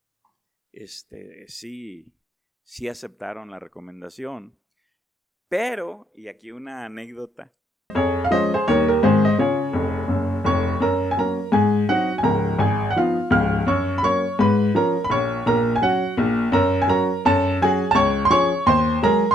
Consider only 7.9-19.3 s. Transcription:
X:1
M:4/4
L:1/16
Q:"Swing" 1/4=168
K:Db
V:1 name="Upright piano"
[Ad]3 f [ce]2 [Ac]2 [Bd]2 [=GB]2 [Ac]2 [ce]2 | [Ad]12 [dd']4 | [K:F#] [Aa]3 g [Aa]4 [Gg]4 [Ff]3 g | [Aa]4 [Gg]3 f [Ee]4 [ee']4 |
[cc']3 b [cc']4 [Bb]4 [Aa]3 b | [cc']4 [Aa]3 g [Ff]4 z4 | [K:Gblyd] [Bb]3 a [Bb]4 [=A=a]4 [_A_a]3 =a | [dd']3 c' [dd']4 [cc']4 [Bb]3 c' |]
V:2 name="Upright piano" clef=bass
F,,4 [F,A,D]4 [E,,=G,B,E]4 [A,,E,A,CE]4 | [D,F]4 [F,,,F,,]4 [G,,,G,,]4 [F,,,F,,]4 | [K:F#] F,,4 [F,A,C]4 G,,4 [F,^B,D]4 | [C,,,C,,]4 G,,,4 [E,B,D]4 [C,,,C,,]4 |
F,,4 [F,A,C]4 G,,4 [E,C]4 | [A,,,A,,]4 [A,,,A,,]4 [F,C]4 [A,,,A,,]4 | [K:Gblyd] G,,4 [G,DG]4 G,,4 [G,DG]4 | D,,4 [F,DA]4 E,,4 [G,A,A]4 |]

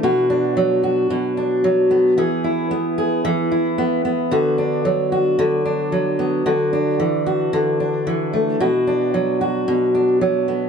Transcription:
X:1
M:4/4
L:1/8
Q:"Swing 16ths" 1/4=112
K:Bdor
V:1 name="Steel-string acoustic guitar"
[B,,F] D F, F B,, D F, B, | [E,G] E B, G E, E B, B, | [D,F] D F, F D, D F, B, | [D,F] D E, F D, D E, A, |
[B,,F] D F, F B,, D F, B, |]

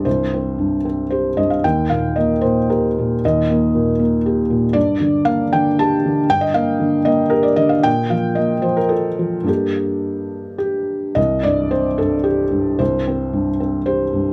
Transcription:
X:1
M:3/4
L:1/16
Q:1/4=114
K:Cdor
V:1 name="Felt piano"
c6 z2 c2 e f | g2 f2 e2 c2 B4 | e6 z6 | d4 f2 g2 a4 |
g e f4 e2 B d e f | g2 f2 e2 c B A4 | G8 G4 | e2 d2 c2 A2 G4 |
c6 z2 c4 |]
V:2 name="Felt piano" clef=bass
[C,,G,,]2 C2 G,,2 C2 G2 G,,2 | E,,2 B,,2 B,2 B,,2 G2 B,,2 | E,,2 B,2 B,,2 B,2 G2 B,,2 | G,,2 D,2 B,2 D,2 G2 D,2 |
G,,2 B,2 D,2 B,2 G2 D,2 | B,,2 F,2 B,2 F,2 F2 F,2 | [G,,B,DA]12 | C,,2 G,,2 C2 G,,4 G,,2 |
C,,2 C2 G,,2 C2 G2 G,,2 |]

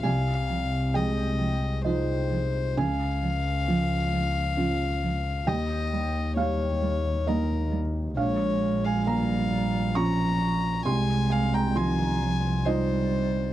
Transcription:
X:1
M:3/4
L:1/16
Q:1/4=67
K:Fm
V:1 name="Violin"
f4 e4 c4 | f12 | e4 d4 B2 z2 | d3 f f4 b4 |
a2 f g a4 c4 |]
V:2 name="Felt piano"
a4 g4 e4 | a12 | g4 f4 e2 z2 | f3 a b4 d'4 |
c'2 a b c'4 e4 |]
V:3 name="Felt piano"
C,,4 A,4 [EF]4 | D,,4 F,4 [DF]4 | E,,4 G,4 [B,E]4 | B,,,4 B,4 [DF]4 |
C,,4 F,4 [EF]4 |]
V:4 name="Cello" clef=bass
F,2 F,2 F,2 F,2 F,2 F,2 | F,2 F,2 F,2 F,2 F,2 F,2 | G,2 G,2 G,2 G,2 G,2 G,2 | A,4 G,4 F,4 |
A,4 E,2 F,2 G,4 |]
V:5 name="Double bass" clef=bass
C,,12 | D,,12 | E,,12 | B,,,12 |
C,,12 |]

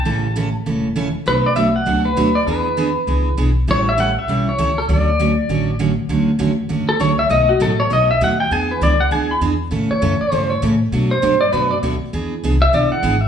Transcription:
X:1
M:4/4
L:1/8
Q:"Swing" 1/4=199
K:D
V:1 name="Pedal steel guitar"
a3 z4 z | B d e f2 B2 d | B6 z2 | c e f e2 c2 A |
d6 z2 | z4 z A c e | ^d F A c d e f g | ^g B d f g b z2 |
z c2 d =c ^c z2 | z =c2 d B d z2 | z3 e d f2 e |]
V:2 name="Steel-string acoustic guitar"
[C,E,A,CA] z [C,E,A,CA] z [C,E,A,CA] z [C,E,A,CA] z | [B,,F,A,DF] z [B,,F,A,DF] z [B,,F,A,DF] z [B,,F,A,DF] z | [E,B,D^G] z [E,B,DG] z [E,B,DG] z [E,B,DG] z | [E,G,CEA] z [E,G,CEA] z [E,G,CEA] z [E,G,CEA] z |
[D,F,A,CF] z [D,F,A,CF] z [D,F,A,CF] z [D,F,A,CF] z | [D,F,A,CF] z [D,F,A,CF] z [D,F,A,CF] z [D,F,A,CF] z | [B,,F,A,^DF] z [B,,F,A,DF] z [B,,F,A,DF] z [B,,F,A,DF] z | [E,B,D^G] z [E,B,DG] z [E,B,DG] z [E,B,DG] z |
[C,E,A,CA] z [C,E,A,CA] z [C,E,A,CA] z [C,E,A,CA] z | [B,,F,A,DF] z [B,,F,A,DF] z [B,,F,A,DF] z [B,,F,A,DF] z | [E,B,D^G] z [E,B,DG] z [E,B,DG] z [E,B,DG] z |]
V:3 name="Upright bass" clef=bass
A,,,4 E,,,4 | B,,,4 C,,2 D,,2 | E,,4 C,,2 B,,,2 | A,,,4 B,,,2 C,,2 |
D,,4 A,,,4 | D,,2 E,,2 F,, z C,,2 | B,,,2 A,,,2 B,,,2 ^D,,2 | E,,2 C,,2 D,,2 E,,2 |
A,, z F,, z G,,2 A,,2 | B,,2 G,,2 F,,2 D,, z | E,,2 =C,,2 B,,, z ^G,,,2 |]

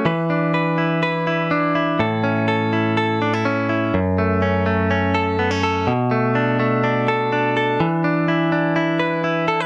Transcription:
X:1
M:4/4
L:1/16
Q:1/4=124
K:F#phr
V:1 name="Clean electric guitar"
[E,B]2 D2 B2 E2 B2 E2 D2 E2 | [A,,A]2 C2 A2 E2 A2 D E C2 E2 | F,,2 A,2 C2 A,2 C2 A2 B, C A2 | B,,2 A,2 D2 A,2 D2 A2 D2 A2 |
E,2 D2 E2 D2 E2 B2 E2 A B |]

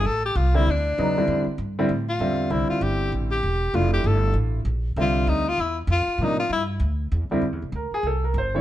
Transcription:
X:1
M:4/4
L:1/8
Q:"Swing" 1/4=195
K:F
V:1 name="Tenor saxophone"
A G F E D4- | D2 z3 F3 | E F G2 z G3 | F G A2 z4 |
F2 _E F =E z F2 | _E F =E z4 z | z8 |]
V:2 name="Grand piano"
z3 [D,G,CE] z2 [_D,_G,=B,_E] [=D,=G,C=E]- | [D,G,CE] z2 [D,G,CE] z2 [D,G,Ce]2 | [D,G,CE]4- [D,G,CE] z3 | [A,DEF]4- [A,DEF] z3 |
[D,G,Ce]3 z4 z | [C,F,B,D] z6 [F,,D,G,CE] | z2 B _A =A B c [D,G,CE_d] |]
V:3 name="Upright bass" clef=bass
A,,,2 C,,2 D,,2 E,,2 | F,, z G,,2 A,,2 E,,2 | C,, z G,,,2 A,,,2 E,,,2 | F,,,2 G,,,2 A,,,2 B,,,2 |
C,,2 D,,2 E,,2 F,, z | A,,2 G,,2 D,,2 E,, z | (3F,, E,, C,, D,, z C,,2 G,,,2 |]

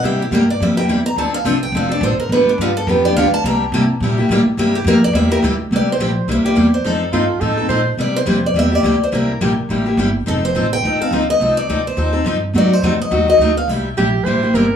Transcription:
X:1
M:4/4
L:1/16
Q:"Swing" 1/4=211
K:Cmix
V:1 name="Steel-string acoustic guitar"
e2 G2 B2 d2 e2 g2 z2 b2 | a2 f2 e2 g2 f2 d2 c2 B2 | =B2 D2 F2 A2 B2 d2 f2 a2 | b12 z4 |
e2 G2 B2 d2 e2 B2 z4 | d2 c6 e2 d4 c2 | A8 z8 | d2 c4 d2 e2 d4 c2 |
B8 z8 | A2 c4 g4 f4 _e2- | _e2 d4 c4 z6 | d2 c4 ^d4 d4 f2 |
e8 z8 |]
V:2 name="Soprano saxophone"
z16 | z16 | z16 | z16 |
z16 | z16 | z4 F4 A4 c3 z | z16 |
z16 | z16 | z16 | z16 |
z4 G4 c4 B3 z |]
V:3 name="Steel-string acoustic guitar"
[C,G,B,EG]2 z2 [C,G,B,EG]2 z2 [C,G,B,EG]2 [B,EG]2 [C,G,B,EG]2 z2 | [D,F,CDA]2 z2 [D,F,CDA]2 z2 [D,F,CDA]2 [CDA]2 [D,F,CDA]2 z2 | [D,F,=B,DG]2 z2 [D,F,B,DG]2 z2 [D,F,B,DG]2 [B,DG]2 [D,F,B,DG]2 z2 | [C,G,B,EG]2 z2 [C,G,B,EG]2 z2 [C,G,B,EG]2 [B,EG]2 [C,G,B,EG]2 z2 |
[C,G,B,EG]2 z2 [C,G,B,EG]2 z2 [C,G,B,EG]2 [B,EG]2 [C,G,B,EG]2 z2 | [C,G,B,EG]2 z2 [C,G,B,EG]2 z2 [C,G,B,EG]2 [B,EG]2 [C,G,B,EG]2 z2 | [F,C_EA]2 z2 [F,CEA]2 z2 [F,CEA]2 [CEA]2 [F,CEA]2 z2 | [C,G,B,EG]2 z2 [C,G,B,EG]2 z2 [C,G,B,EG]2 [B,EG]2 [C,G,B,EG]2 z2 |
[C,G,B,EG]2 z2 [C,G,B,EG]2 z2 [C,G,B,EG]2 [B,EG]2 [C,G,B,EG]2 z2 | [F,C_EA]2 z2 [F,CEA]2 z2 [F,CEA]2 [CEA]2 [F,CEA]2 z2 | [F,C_EA]2 z2 [F,CEA]2 z2 [F,CEA]2 [CEA]2 [F,CEA]2 z2 | [C,^F,A,^D^F]2 z2 [C,F,A,DF]2 z2 [C,F,A,DF]2 [A,DF]2 [C,F,A,DF]2 z2 |
[C,G,B,EG]2 z2 [C,G,B,EG]2 z2 [C,G,B,EG]2 [B,EG]2 [C,G,B,EG]2 z2 |]
V:4 name="Upright bass" clef=bass
C,4 G,,4 F,,4 E,,4 | D,,4 C,,4 F,,,4 A,,,2 z2 | G,,,2 z2 G,,4 F,,4 D,,2 z2 | C,,4 C,4 B,,4 A,,2 z2 |
G,,4 F,,4 E,,4 D,,4 | C,,4 B,,,4 C,,2 z2 E,,4 | F,,4 G,,4 A,,4 B,,4 | C,4 F,,4 E,,4 D,,4 |
C,,4 B,,,2 z2 A,,,4 G,,,4 | F,,,4 A,,,4 D,,2 z2 _D,,4 | C,,4 D,,4 _E,,4 G,,4 | ^F,,4 =F,,2 z2 ^D,,4 =D,,4 |
C,,4 B,,,4 A,,,4 G,,,4 |]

